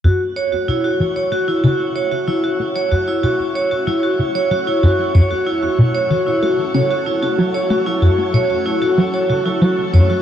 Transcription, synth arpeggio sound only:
X:1
M:4/4
L:1/8
Q:1/4=94
K:F#m
V:1 name="Synth arpeggio sound" clef=bass
F,, z B,, E, A, C, z F, | A, F,, B,, z F, C, F, F,, | F,, z B,, E, A, C, z F, | A, F,, B,, z F, C, F, F,, |]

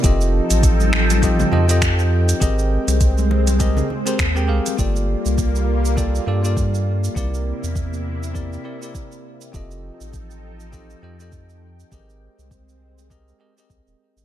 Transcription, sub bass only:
X:1
M:4/4
L:1/16
Q:"Swing 16ths" 1/4=101
K:Fmix
V:1 name="Sub bass" clef=bass
F,,,2 z A,,,6 z F,,4- F,, z | _A,,,2 z C,,6 z3 E,,2 C,, z | G,,,2 z C,,6 z G,,4- G,, z | C,,2 z =E,,6 z6 z |
F,,,2 z A,,,6 z F,,4- F,, z | _A,,,2 z C,,6 z3 C,, E,,, z A,,, |]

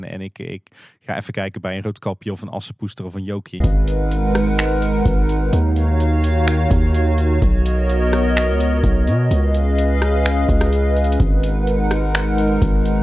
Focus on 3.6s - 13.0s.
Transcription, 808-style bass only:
X:1
M:4/4
L:1/16
Q:1/4=127
K:G#dor
V:1 name="808-style bass" clef=bass
G,,,12 G,,,4 | D,,8- D,,2 D,,6 | B,,,8- B,,, C,,3 B,,,2 B,,2 | C,,8- C,,2 C,,6 |
G,,,12 G,,,4 |]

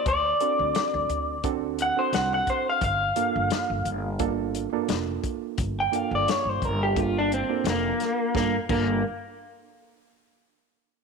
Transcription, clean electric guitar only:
X:1
M:4/4
L:1/16
Q:"Swing 16ths" 1/4=87
K:Gm
V:1 name="Clean electric guitar"
d8 z2 ^f c f f c =f | f12 z4 | z g f d ^c =c B G F D C2 B,4 | B,2 B,2 z12 |]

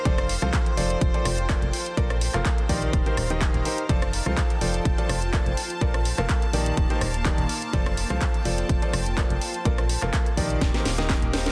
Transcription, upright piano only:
X:1
M:4/4
L:1/16
Q:"Swing 16ths" 1/4=125
K:Fmix
V:1 name="Upright piano"
[F,FAcd] z2 [F,FAcf]2 z [F,FAcd]3 [F,FAcd] z2 [B,FAcd] z3 | [B,FABd] z2 [B,FABf]2 z [E,EGBd]3 [E,EGBc] z [E,EGBe]3 [EGBc] z | [F,FAcd] z2 [F,FAcf]2 z [F,FAcd]3 [F,FAcd] z2 [B,FAcd] z3 | [B,FABd] z2 [B,FABf]2 z [E,EGBd]3 [E,EGBc] z2 [E,EGBd] z3 |
[F,FAcd] z2 [F,FAcf]2 z [F,FAcd]3 [F,FAcd] z2 [B,FAcd] z3 | [B,FABd] z2 [B,FABf]2 z [E,EGBd]3 [E,EGBc] z [E,EGBe]3 [EGBc] z |]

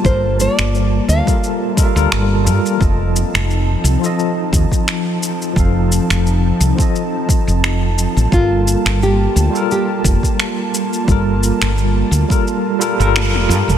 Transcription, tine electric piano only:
X:1
M:4/4
L:1/16
Q:"Swing 16ths" 1/4=87
K:Gm
V:1 name="Tine electric piano"
[G,FAB]6- [G,FAB] [G,FAB]3 [G,FAB] [G,FAB] z2 [G,FAB]2 | [F,FAe]6- [F,FAe] [F,FAe]8- [F,FAe] | [F,FAf]6- [F,FAf] [F,FAe]8- [F,FAe] | [G,FAB]6- [G,FAB] [G,FAB]8- [G,FAB] |
[G,FAB]6- [G,FAB] [G,FAB]3 [G,FAB] [G,FAB] z2 [G,FAB]2 |]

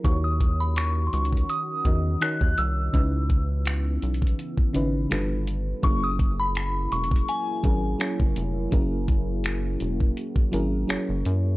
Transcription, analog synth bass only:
X:1
M:4/4
L:1/16
Q:"Swing 16ths" 1/4=83
K:F#mix
V:1 name="Analog synth bass" clef=bass
D,,6 C,,2 z2 E,,2 z D,, ^B,,,2 | C,,6 B,,,2 z2 G,,,2 =G,,,4 | F,,,6 E,,,2 z2 G,,,2 z F,,, ^E,,,2 | F,,,6 E,,,2 z2 G,,,2 F,,, F,,, F,,2 |]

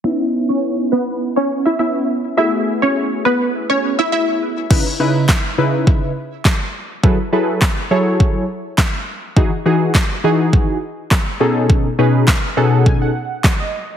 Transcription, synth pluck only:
X:1
M:4/4
L:1/16
Q:1/4=103
K:C#m
V:1 name="Synth pluck"
[Ee] z2 [Cc] z2 [B,B]2 z [Cc] z [Ee] [Ee]3 z | [Ee] z2 [Cc] z2 [B,B]2 z [Cc] z [Ee] [Ee]3 z | z16 | z16 |
z16 | z16 |]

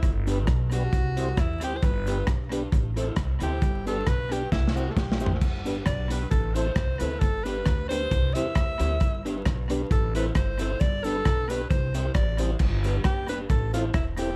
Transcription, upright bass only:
X:1
M:4/4
L:1/8
Q:"Swing" 1/4=134
K:G
V:1 name="Upright bass" clef=bass
G,,,2 B,,,2 C,,2 E,, D,, | G,,,2 B,,,2 A,,,2 C,, D,, | G,,,2 B,,,2 C,,2 B,,, A,,, | G,,,2 B,,,2 A,,,2 C,, D,, |
G,,,2 D,,2 C,, E,, D,, D,, | G,,,2 B,,,2 A,,,2 G,,,2 | G,,,2 B,,,2 C,,2 A,,,2 | G,,,2 F,,,2 A,,,2 E,,,2 |]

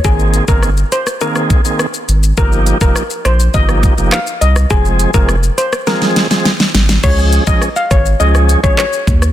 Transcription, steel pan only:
X:1
M:4/4
L:1/16
Q:1/4=103
K:Dblyd
V:1 name="Steel pan"
A2 z B z2 c z B3 z4 z | B2 z B z2 c z e3 z f z e z | A2 z B z2 c z B3 z4 z | d2 z e z f d z e z2 d d3 z |]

